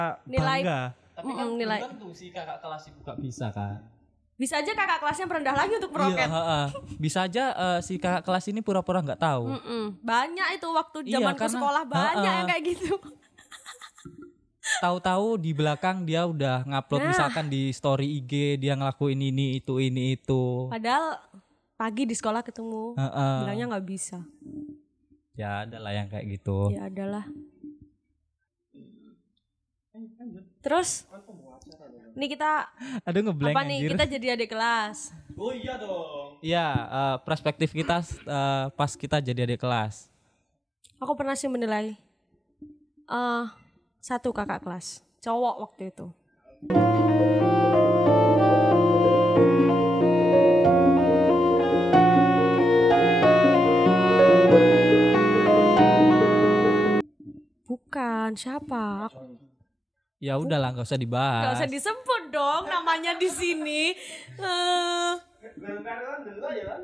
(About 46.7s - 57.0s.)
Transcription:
X:1
M:4/4
L:1/8
Q:1/4=93
K:G#dor
V:1 name="Violin"
=F _E =G F =A G F2 | C E D2 C D E G | F2 A G F E F2 | G2 F E D F3 |]
V:2 name="Felt piano"
=f3 _e =d3 =c | A3 c e4 | f3 e d3 c | B3 d f4 |]
V:3 name="Felt piano"
(3=A,, _E =c (3=F, c F, (3A,, E c (3F, c F, | (3A,,, C A (3E, A E, (3E,, C A (3E, A E, | (3A,,, C A (3E, A E, (3A,,, C A (3F, A E, | (3B,,, D G (3G, G G, (3B,,, D G (3G, G G, |]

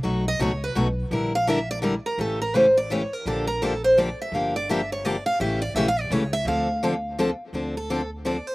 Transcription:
X:1
M:3/4
L:1/16
Q:"Swing" 1/4=168
K:Dm
V:1 name="Steel-string acoustic guitar"
z2 ^d2 ^c2 =B2 z4 | z2 f2 e2 d2 z2 B2 | A2 B2 c2 d2 ^c2 B2 | A2 B2 A2 c2 d2 e2 |
f2 d2 e2 ^c2 d2 f2 | e2 d2 (3e2 f2 d2 ^c2 e2 | f8- f3 z | z2 A4 z2 d2 c2 |]
V:2 name="Steel-string acoustic guitar"
[=B,,^F,A,^D^F]2 z2 [B,,F,A,DF] z3 [B,,F,A,DF] z3 | [D,G,DEB]2 z2 [D,G,DEB] z3 [D,G,DEB] z3 | [^C,E,A,^CG]2 z2 [C,E,A,CG] z3 [C,E,A,CG] z3 | [D,F,B,DG]2 z2 [D,F,B,DG] z3 [D,F,B,DG] z3 |
[D,F,B,DG]2 z2 [D,F,B,DG] z3 [D,F,B,DG] z3 | [^C,E,A,^CG]2 z2 [C,E,A,CG] z3 [C,E,A,CG] z3 | [D,F,CDA]2 z2 [D,F,CDA] z3 [D,F,CDA] z3 | [D,F,CDA]2 z2 [D,F,CDA] z3 [D,F,CDA] z3 |]
V:3 name="Upright bass" clef=bass
=B,,,4 ^C,,4 B,,,4 | B,,,12 | A,,,12 | B,,,12 |
G,,,12 | A,,,4 B,,,4 ^C,,4 | D,,12 | D,,12 |]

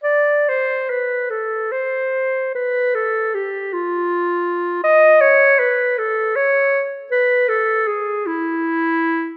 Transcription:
X:1
M:6/8
L:1/8
Q:3/8=52
K:Am
V:1 name="Clarinet"
d c B A c2 | B A G F3 | ^d ^c B A c z | B A ^G E3 |]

